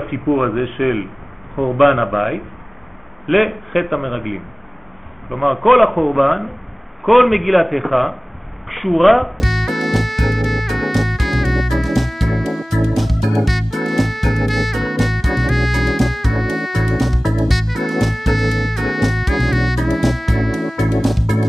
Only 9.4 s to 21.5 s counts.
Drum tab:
CC |x---------------|----------------|----------------|----------------|
RD |--xxx-xxx-x-x-xx|x-xxx-x-x-xxx-xx|x-xxx-xxx-x-x-xx|x-xxx-x-x-xxx-xx|
HH |--p---p---p---p-|--p---p---p---p-|--p---p---p---p-|--p---p---p---p-|
SD |---oo-------o---|---oo-------o---|---oo-o-----o--o|----o-------o---|
BD |o-----o-------o-|------o------o--|o-----o-------o-|------o------o--|

CC |----------------|----------------|
RD |x-xxx-xxx-x-x-xx|x-xxx-x-x-xxx-xx|
HH |--p---p---p---p-|--p---p---p---p-|
SD |---oo-o-----o--o|----o-------o--o|
BD |o-----o-------o-|------o------o--|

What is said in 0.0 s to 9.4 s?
הסיפור הזה של חורבן הבית, לחטא המרגלים. כלומר, כל החורבן, כל מגילת איכה, קשורה